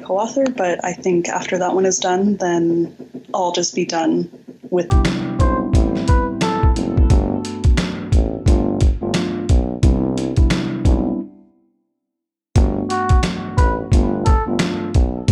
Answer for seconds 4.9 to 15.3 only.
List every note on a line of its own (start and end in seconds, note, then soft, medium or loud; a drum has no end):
4.90 5.36 C3 medium
4.90 5.36 G3 medium
4.90 5.37 B3 medium
4.90 5.37 D4 medium
4.90 5.37 E4 loud
4.90 5.03 G4 medium
4.90 kick loud
4.90 closed hi-hat medium
5.05 snare loud
5.05 snare medium
5.05 closed hi-hat medium
5.39 5.65 B1 medium
5.39 5.72 G3 medium
5.39 5.73 B3 medium
5.39 5.73 C4 loud
5.39 5.74 D4 medium
5.39 5.74 E4 loud
5.39 5.59 C5 medium
5.39 kick medium
5.39 closed hi-hat medium
5.73 5.99 A1 loud
5.73 6.69 A2 medium
5.73 6.69 G3 medium
5.73 6.70 B3 medium
5.73 6.70 C4 medium
5.73 6.70 E4 loud
5.73 kick medium
5.73 closed hi-hat medium
5.95 snare soft
6.08 6.27 B4 medium
6.08 kick medium
6.08 closed hi-hat medium
6.41 6.73 A4 medium
6.41 snare loud
6.41 snare medium
6.41 closed hi-hat medium
6.63 kick medium
6.75 7.02 F#1 medium
6.75 7.07 A2 medium
6.75 7.08 G3 medium
6.75 7.08 B3 medium
6.75 7.08 C4 medium
6.75 7.08 E4 medium
6.75 closed hi-hat medium
6.97 kick medium
7.10 7.36 G1 loud
7.10 8.45 G2 medium
7.10 8.46 A3 medium
7.10 8.46 B3 medium
7.10 8.47 D4 medium
7.10 8.47 F#4 medium
7.10 kick loud
7.10 closed hi-hat medium
7.45 closed hi-hat medium
7.64 kick loud
7.64 closed hi-hat medium
7.77 snare loud
7.77 snare medium
7.77 closed hi-hat medium
7.99 8.04 A1 soft
8.12 8.38 A1 medium
8.12 kick medium
8.12 closed hi-hat medium
8.46 8.88 G1 loud
8.46 8.78 G2 medium
8.46 8.79 A3 medium
8.46 8.79 B3 medium
8.46 8.79 D4 medium
8.46 8.79 F4 loud
8.46 kick loud
8.46 closed hi-hat loud
8.81 kick medium
8.81 closed hi-hat medium
9.01 9.11 G1 medium
9.01 9.45 G2 medium
9.01 9.45 A3 medium
9.01 9.46 B3 medium
9.01 9.46 D4 medium
9.01 9.46 F4 loud
9.14 snare loud
9.14 snare medium
9.14 closed hi-hat medium
9.49 9.75 B1 medium
9.49 kick medium
9.49 closed hi-hat medium
9.82 10.34 C2 loud
9.82 10.32 C3 medium
9.82 10.33 G3 medium
9.82 10.33 B3 medium
9.82 10.33 D4 medium
9.82 10.33 E4 loud
9.82 kick loud
9.82 closed hi-hat medium
10.18 closed hi-hat medium
10.36 10.82 C3 medium
10.36 10.82 G3 medium
10.36 10.82 B3 medium
10.36 10.82 D4 medium
10.36 10.83 E4 loud
10.36 kick loud
10.36 closed hi-hat medium
10.50 snare loud
10.50 snare medium
10.50 closed hi-hat medium
10.84 11.11 B1 medium
10.84 11.19 G3 medium
10.84 11.19 B3 medium
10.84 11.19 C4 medium
10.84 11.20 D4 medium
10.84 11.20 E4 loud
10.84 kick medium
10.84 closed hi-hat medium
12.55 12.81 G1 loud
12.55 13.91 G2 loud
12.55 13.91 A3 medium
12.55 13.92 B3 medium
12.55 13.92 D4 medium
12.55 13.93 F#4 medium
12.55 kick loud
12.55 closed hi-hat medium
12.90 13.21 F#4 medium
12.90 closed hi-hat medium
13.09 kick loud
13.09 closed hi-hat medium
13.23 snare loud
13.23 snare medium
13.23 closed hi-hat medium
13.45 13.50 A1 soft
13.57 13.83 A1 medium
13.57 13.76 B4 medium
13.57 kick medium
13.57 closed hi-hat medium
13.92 14.33 G1 loud
13.92 14.24 G2 medium
13.92 14.24 A3 medium
13.92 14.24 B3 medium
13.92 14.25 D4 medium
13.92 14.25 F4 loud
13.92 kick medium
13.92 closed hi-hat medium
14.25 14.44 A4 medium
14.25 kick medium
14.25 closed hi-hat medium
14.46 14.57 G1 medium
14.46 14.91 G2 medium
14.46 14.91 A3 medium
14.46 14.91 B3 medium
14.46 14.91 D4 medium
14.46 14.92 F4 loud
14.59 snare loud
14.59 snare medium
14.59 closed hi-hat medium
14.94 15.20 B1 medium
14.94 kick medium
14.94 closed hi-hat medium
15.27 15.31 C3 medium
15.27 15.31 G3 medium
15.27 15.31 B3 medium
15.27 closed hi-hat medium